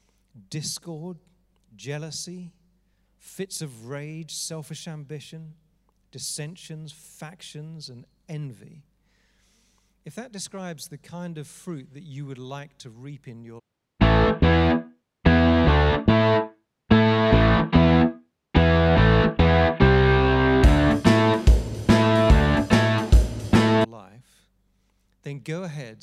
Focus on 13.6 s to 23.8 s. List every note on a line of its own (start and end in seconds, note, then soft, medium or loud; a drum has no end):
14.01 14.26 A1 medium
14.01 14.27 A2 medium
14.01 14.28 E3 medium
14.01 14.28 A3 medium
14.28 muted overdriven electric guitar stroke medium
14.42 14.67 E2 medium
14.42 14.69 E3 medium
14.42 14.69 B3 medium
14.42 14.69 E4 loud
15.26 15.64 E2 medium
15.26 15.67 E3 medium
15.26 15.67 B3 medium
15.26 15.67 E4 loud
15.67 15.92 D2 medium
15.67 15.93 D3 medium
15.67 15.93 A3 medium
15.67 15.94 D4 medium
15.94 muted fingered electric bass stroke soft
15.94 muted overdriven electric guitar stroke medium
16.08 16.33 A2 medium
16.08 16.34 A3 medium
16.08 16.35 E4 loud
16.08 16.35 A4 medium
16.91 17.29 A2 medium
16.91 17.31 A3 medium
16.91 17.32 E4 medium
16.91 17.32 A4 medium
17.31 17.57 A1 medium
17.31 17.58 A2 medium
17.31 17.58 E3 medium
17.31 17.58 A3 medium
17.59 muted fingered electric bass stroke soft
17.59 muted overdriven electric guitar stroke medium
17.73 17.99 E2 medium
17.73 17.99 E3 medium
17.73 18.00 B3 loud
17.73 18.00 E4 medium
18.56 18.95 E2 loud
18.56 18.95 E3 medium
18.56 18.96 B3 medium
18.56 18.97 E4 medium
18.96 19.23 A1 medium
18.96 19.23 A2 medium
18.96 19.23 E3 medium
18.96 19.24 A3 medium
19.24 muted overdriven electric guitar stroke medium
19.39 19.64 E2 medium
19.39 19.65 E3 medium
19.39 19.65 B3 medium
19.39 19.66 E4 loud
19.80 20.60 C2 medium
19.80 20.63 C3 medium
19.80 20.63 G3 medium
19.80 20.64 C4 medium
20.63 20.89 D2 medium
20.63 20.89 D3 medium
20.63 20.90 A3 medium
20.63 20.90 D4 medium
20.63 kick medium
20.63 open hi-hat medium
20.91 muted fingered electric bass stroke soft
20.91 muted overdriven electric guitar stroke medium
20.91 open hi-hat soft
21.05 21.30 A2 medium
21.05 21.31 A3 medium
21.05 21.31 E4 medium
21.05 21.32 A4 loud
21.05 snare loud
21.05 open hi-hat medium
21.34 open hi-hat soft
21.47 kick loud
21.47 open hi-hat medium
21.74 open hi-hat soft
21.89 22.27 A2 medium
21.89 22.29 A3 medium
21.89 22.30 E4 loud
21.89 22.30 A4 medium
21.89 snare medium
21.89 open hi-hat medium
22.15 open hi-hat medium
22.30 22.55 D2 medium
22.30 22.56 D3 medium
22.30 22.56 A3 medium
22.30 22.56 D4 medium
22.30 kick medium
22.30 open hi-hat medium
22.57 muted overdriven electric guitar stroke medium
22.57 muted fingered electric bass stroke soft
22.57 open hi-hat soft
22.71 22.97 A2 medium
22.71 22.97 A3 medium
22.71 22.97 E4 medium
22.71 22.97 A4 loud
22.71 snare loud
22.71 open hi-hat medium
22.98 open hi-hat medium
23.12 kick loud
23.12 open hi-hat medium
23.40 open hi-hat soft
23.53 23.85 A2 medium
23.53 23.85 A3 medium
23.53 23.85 E4 medium
23.53 23.85 A4 medium
23.53 snare loud
23.53 open hi-hat medium
23.81 open hi-hat soft